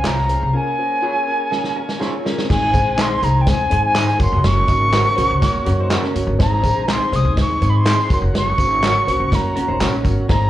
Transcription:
Already playing: tonewheel organ C4 C#4 F4
0.04 upright bass C2, grand piano C#4 F4 G#4 D#5, clean electric guitar F4 G#4 C5, flute A#5, snare, clap, closed hi-hat, tambourine
0.18 snare
0.29 grand piano C#4 F4 G#4 C5, closed hi-hat, tambourine
0.42 upright bass C2
0.53 tonewheel organ A#3 G#4, grand piano C#4 F4 G#4 A#4, flute G#5
0.78 grand piano C#4 F4 G#4 C5
1.02 grand piano C#4 F4 G#4 C#5, clean electric guitar F4 G#4 C#5
1.27 grand piano C#4 F4 G#4 A#4
1.50 grand piano C#4 F4 G#4 A#4, snare
1.64 snare
1.76 grand piano C#4 F4 G#4 A#4, hollow-body jazz guitar C#4 A#4
1.89 snare
2.00 grand piano C#4 F4 G#4 A#4, hollow-body jazz guitar D#4 C5, clean electric guitar F4 G#4 C#5, snare
2.13 hollow-body jazz guitar F4 C#5
2.24 grand piano C#4 F4 G#4 A#4, hollow-body jazz guitar C#4 A#4, snare
2.38 hollow-body jazz guitar C4 G#4, snare
2.49 upright bass G#1, tonewheel organ D#3 C4 G#4, grand piano G#3 C4 D#4 G#4 C5, flute G#5, kick, snare, crash
2.73 upright bass A#1, grand piano G#3 C4 D#4 G#4 C5, kick, closed hi-hat, tambourine
2.97 grand piano G#3 C4 D#4 G#4 C5, clean electric guitar D#4 G#4 C5, flute C6, snare, clap, closed hi-hat, tambourine
3.22 upright bass C2, grand piano G#3 C4 D#4 G#4, flute A#5, closed hi-hat, tambourine
3.41 flute G5
3.46 upright bass D#2, grand piano G#3 C4 D#4 G#4 C5, flute G#5, kick, snare, closed hi-hat, tambourine
3.70 upright bass G#2, grand piano G#3 C4 D#4 G#4 C5, closed hi-hat
3.86 flute G#5
3.95 grand piano G#3 C4 D#4 D#5, clean electric guitar D#4 G#4 C5, snare, clap, closed hi-hat, tambourine
4.08 snare
4.19 upright bass F#1, tonewheel organ C#3 A#3 F#4, grand piano A#3 C#4 F#4 A#4 C#5, flute C6, kick, closed hi-hat, tambourine
4.33 upright bass F1
4.44 upright bass F#1, flute C#6, snare, closed hi-hat, tambourine
4.67 upright bass G#1, grand piano A#3 C#4 F#4 A#4 D#5, kick, closed hi-hat, tambourine
4.92 grand piano A#3 C#4 F#4 A#4 C5, clean electric guitar F#4 A#4 C#5, snare, clap, closed hi-hat, tambourine
5.16 upright bass A#1, grand piano A#3 C#4 F#4 A#4 C5, closed hi-hat, tambourine
5.31 upright bass C#2
5.41 grand piano A#3 C#4 F#4 A#4 C#5, kick, snare, closed hi-hat, tambourine
5.54 muted upright bass stroke
5.65 upright bass F#2, grand piano A#3 C#4 F#4 A#4 C#5, hollow-body jazz guitar C#4 A#4, closed hi-hat, tambourine
5.80 hollow-body jazz guitar D#4 C5
5.90 grand piano A#3 C#4 F#4 A#4 D#5, clean electric guitar F#4 A#4 C#5, snare, clap, closed hi-hat, tambourine
6.03 hollow-body jazz guitar C#4 A#4, snare
6.14 upright bass F#1, grand piano A#3 C#4 F#4 A#4 C#5, closed hi-hat, tambourine
6.27 upright bass G1
6.38 upright bass G#1, tonewheel organ D#3 C4 G#4, grand piano G#3 C4 D#4 G#4 C5, flute A#5, kick, snare, closed hi-hat, tambourine
6.63 upright bass A#1, grand piano G#3 C4 D#4 G#4 C5, kick, closed hi-hat, tambourine
6.87 grand piano G#3 C4 D#4, clean electric guitar D#4 G#4 C5, flute C6, snare, clap, closed hi-hat, tambourine
7.12 upright bass C2, grand piano G#3 C4 D#4 G#4 C5, flute D#6, closed hi-hat, tambourine
7.25 upright bass D#2
7.36 upright bass D#2, grand piano G#3 C4 D#4 G#4 C5, kick, snare, closed hi-hat, tambourine
7.41 flute C#6
7.61 upright bass G#2, grand piano G#3 C4 D#4 G#4 C5, closed hi-hat, tambourine
7.69 flute B5
7.77 flute C6
7.85 grand piano G#3 C4 D#4 G#4 C5, clean electric guitar D#4 G#4 C5, snare, clap, closed hi-hat, tambourine
7.99 snare
8.10 upright bass F#1, tonewheel organ C#3 A#3 F#4, grand piano A#3 C#4 F#4 A#4 C#5, flute C6, kick, closed hi-hat, tambourine
8.22 upright bass F1
8.34 upright bass F#1, flute C#6, snare, closed hi-hat
8.58 upright bass G#1, grand piano A#3 C#4 F#4 A#4 C5, kick, closed hi-hat, tambourine
8.83 grand piano A#3 C#4 F#4 A#4 C#5, clean electric guitar F#4 A#4 C#5, snare, clap, closed hi-hat, tambourine
9.07 upright bass A#1, grand piano A#3 C#4 F#4 A#4 C5, closed hi-hat, tambourine
9.20 upright bass C#2
9.32 upright bass F#2, grand piano A#3 C#4 F#4 A#4 C#5, flute A#5, kick, snare, closed hi-hat, tambourine
9.56 grand piano A#3 C#4 F#4 A#4 C#5, hollow-body jazz guitar C#4 A#4, muted upright bass stroke, closed hi-hat
9.68 upright bass F#1, hollow-body jazz guitar D#4 C5
9.80 upright bass A#1, grand piano A#3 C#4 F#4 A#4 C#5, clean electric guitar F#4 A#4 C#5, snare, clap, closed hi-hat, tambourine
9.92 hollow-body jazz guitar C#4 A#4
10.05 upright bass G1, grand piano A#3 C#4 F#4 A#4 C#5, kick, closed hi-hat, tambourine
10.28 upright bass G#1, tonewheel organ D#3 C4 G#4, grand piano G#3 C4 D#4 G#4 C5, flute A#5, kick, snare, closed hi-hat

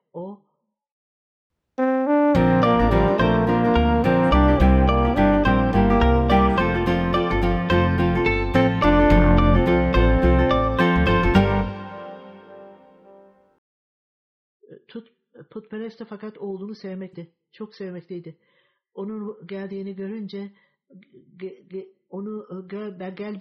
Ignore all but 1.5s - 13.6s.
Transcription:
1.78 trombone C4
2.07 trombone D4
2.35 upright bass A#1, nylon-string guitar A#2 D3 F3 C4 D4 A#4, trombone C4
2.62 nylon-string guitar F3 C4 D4 A#4, trombone A#3, clean electric guitar D5
2.79 upright bass A1, nylon-string guitar F3 C4 D4 A#4
2.90 nylon-string guitar A#2 D3 F3 C4 D4 A#4, trombone G3
3.08 nylon-string guitar F3 C4 D4 A#4
3.19 upright bass A#1, nylon-string guitar F3 C4 D4 A#4, trombone A3, clean electric guitar C5
3.47 nylon-string guitar F3 C4 D4 A#4, trombone A#3
3.64 nylon-string guitar F3 C4 D4 A#4
3.75 upright bass D2, clean electric guitar A#4
4.04 upright bass A#1, nylon-string guitar A#2 D3 F3 C4 D4 A#4, trombone C4
4.32 upright bass C2, nylon-string guitar G3 A#3 E4 G4, trombone D4, clean electric guitar D5
4.48 nylon-string guitar A#3 E4 G4
4.59 upright bass C2, nylon-string guitar C3 G3 A#3 E4 G4, trombone C4
4.88 trombone A#3, clean electric guitar D5
5.05 nylon-string guitar A#3 E4 G4
5.16 upright bass G1, nylon-string guitar C3 G3 A#3 E4 G4, trombone D4
5.33 nylon-string guitar A#3 E4 G4
5.45 upright bass A#1, nylon-string guitar G3 A#3 E4 G4, trombone C4, clean electric guitar C5
5.73 upright bass G1, nylon-string guitar G3 A#3 E4 G4, trombone A#3
5.90 nylon-string guitar A#3 E4 G4
6.01 upright bass C2, clean electric guitar A#4
6.30 nylon-string guitar C3 G3 A#3 E4 G4, clean electric guitar D5
6.57 upright bass F1, nylon-string guitar F3 C4 F4 A4, clean electric guitar C5
6.74 nylon-string guitar C4 F4 A4
6.86 nylon-string guitar F3 C4 F4 A4
7.13 nylon-string guitar F3 C4 F4 A4, clean electric guitar D5
7.30 upright bass G1, nylon-string guitar C4 F4 A4
7.42 nylon-string guitar F3 C4 F4 A4
7.70 upright bass F1, nylon-string guitar F3 C4 F4 A4, clean electric guitar C5
7.98 nylon-string guitar F3 C4 F4 A4
8.15 nylon-string guitar C4 F4 A4
8.26 upright bass G1, clean electric guitar A4
8.54 upright bass A1, nylon-string guitar F3 C4 F4 A4, trombone C4
8.82 upright bass F1, nylon-string guitar F3 C4 F4 A4, trombone D4, clean electric guitar D5
8.99 nylon-string guitar C4 F4 A4
9.10 upright bass F1, nylon-string guitar F3 C4 F4 A4
9.38 clean electric guitar D5
9.55 trombone C4, nylon-string guitar C4 F4 A4
9.66 upright bass C2, nylon-string guitar F3 C4 F4 A4
9.94 upright bass A1, nylon-string guitar F3 C4 F4 A4, trombone C4, clean electric guitar C5
10.22 upright bass C2, nylon-string guitar F3 C4 F4 A4
10.39 nylon-string guitar C4 F4 A4
10.51 upright bass A1, clean electric guitar D5
10.79 nylon-string guitar F3 C4 F4 A4, clean electric guitar C5
10.96 upright bass D2
11.06 upright bass G1, nylon-string guitar F3 C4 F4 A4, clean electric guitar C5
11.23 upright bass F1, nylon-string guitar C4 F4 A4
11.34 upright bass G1, nylon-string guitar G2 D3 G3 A#3 D4 A4, trombone G3, clean electric guitar A#4

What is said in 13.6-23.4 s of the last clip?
e, tut, putperestti fakat oğlunu sevmekti. Çok sevmekteydi. Onun geldiğini görünce ge, ge, onu gör, gel